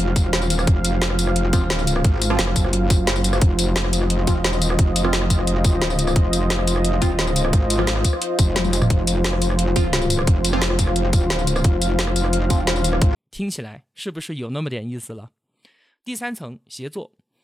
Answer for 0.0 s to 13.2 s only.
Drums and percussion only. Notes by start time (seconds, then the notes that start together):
0.16 kick, closed hi-hat, tambourine
0.33 snare, closed hi-hat
0.42 tambourine
0.50 closed hi-hat, tambourine
0.59 cross-stick, tambourine
0.67 kick, closed hi-hat
0.84 closed hi-hat, tambourine
1.02 snare, closed hi-hat
1.10 cross-stick
1.19 closed hi-hat, tambourine
1.27 cross-stick
1.36 closed hi-hat
1.53 kick, closed hi-hat, tambourine
1.70 snare, closed hi-hat
1.79 tambourine
1.87 closed hi-hat, tambourine
1.96 cross-stick
2.04 kick, closed hi-hat
2.22 closed hi-hat, tambourine
2.30 cross-stick
2.39 snare, closed hi-hat
2.47 cross-stick
2.56 kick, closed hi-hat, tambourine
2.64 cross-stick
2.73 closed hi-hat
2.90 kick, closed hi-hat, tambourine
3.07 snare, closed hi-hat
3.16 tambourine
3.24 closed hi-hat, tambourine
3.33 cross-stick, tambourine
3.41 kick, closed hi-hat
3.59 closed hi-hat, tambourine
3.76 snare, closed hi-hat
3.84 cross-stick
3.93 closed hi-hat, tambourine
4.02 cross-stick
4.10 closed hi-hat
4.27 kick, closed hi-hat, tambourine
4.44 snare, closed hi-hat
4.53 tambourine
4.62 closed hi-hat, tambourine
4.70 cross-stick
4.79 kick, closed hi-hat
4.96 closed hi-hat, tambourine
5.04 cross-stick
5.13 snare, closed hi-hat
5.22 cross-stick
5.30 kick, closed hi-hat, tambourine
5.39 cross-stick
5.47 closed hi-hat
5.64 kick, closed hi-hat, tambourine
5.82 snare, closed hi-hat
5.90 tambourine
5.99 closed hi-hat, tambourine
6.07 cross-stick, tambourine
6.16 kick, closed hi-hat
6.33 closed hi-hat, tambourine
6.50 snare, closed hi-hat
6.59 cross-stick
6.67 closed hi-hat, tambourine
6.76 cross-stick
6.85 closed hi-hat
7.02 kick, closed hi-hat, tambourine
7.19 snare, closed hi-hat
7.27 tambourine
7.36 closed hi-hat, tambourine
7.45 cross-stick
7.53 kick, closed hi-hat
7.70 closed hi-hat, tambourine
7.79 cross-stick
7.87 snare, closed hi-hat
7.96 cross-stick
8.04 kick, closed hi-hat, tambourine
8.13 cross-stick
8.22 closed hi-hat
8.39 kick, closed hi-hat, tambourine
8.56 snare, closed hi-hat, high tom
8.65 high tom, tambourine
8.73 closed hi-hat, tambourine
8.82 cross-stick, mid tom, tambourine
8.90 kick, closed hi-hat
9.07 closed hi-hat, tambourine
9.24 snare, closed hi-hat
9.33 cross-stick
9.42 closed hi-hat, tambourine
9.50 cross-stick
9.59 closed hi-hat
9.76 kick, closed hi-hat, tambourine
9.93 snare, closed hi-hat
10.02 tambourine
10.10 closed hi-hat, tambourine
10.19 cross-stick
10.27 kick, closed hi-hat
10.45 closed hi-hat, tambourine
10.53 cross-stick
10.62 snare, closed hi-hat
10.70 cross-stick
10.79 kick, closed hi-hat, tambourine
10.87 cross-stick
10.96 closed hi-hat
11.13 kick, closed hi-hat, tambourine
11.30 snare, closed hi-hat
11.39 tambourine
11.47 closed hi-hat, tambourine
11.56 cross-stick, tambourine
11.64 kick, closed hi-hat
11.82 closed hi-hat, tambourine
11.99 snare, closed hi-hat
12.07 cross-stick
12.16 closed hi-hat, tambourine
12.24 cross-stick
12.33 closed hi-hat
12.50 kick, closed hi-hat, tambourine
12.67 snare, closed hi-hat
12.76 tambourine
12.84 closed hi-hat, tambourine
12.93 cross-stick
13.02 kick, closed hi-hat